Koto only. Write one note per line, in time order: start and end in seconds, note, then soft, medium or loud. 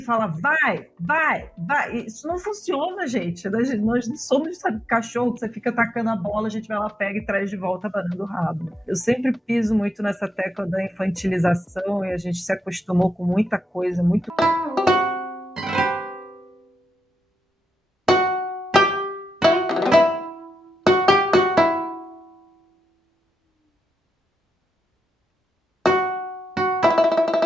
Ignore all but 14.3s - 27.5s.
14.30 14.41 E4 medium
14.30 14.86 F#4 medium
14.42 14.70 E4 medium
14.70 16.68 C4 medium
14.87 15.84 F#4 medium
15.56 15.79 B5 soft
15.56 15.81 C6 soft
15.63 15.84 F#5 soft
15.63 16.97 G5 soft
15.69 17.18 E5 soft
15.73 17.52 B4 soft
15.73 17.44 C5 soft
15.78 17.82 G4 medium
18.08 18.80 F#4 medium
18.74 19.48 G4 medium
19.42 20.86 F#4 medium
19.92 21.57 E4 medium
20.86 21.16 F#4 medium
21.10 21.41 G4 medium
21.35 23.46 F#4 medium
21.57 23.36 E4 medium
23.36 23.60 D#4 medium
23.60 23.83 D4 medium
23.83 24.06 C#4 medium
24.06 25.29 C4 medium
25.87 26.56 F#4 medium
26.57 27.46 F#4 medium
26.83 27.46 E4 medium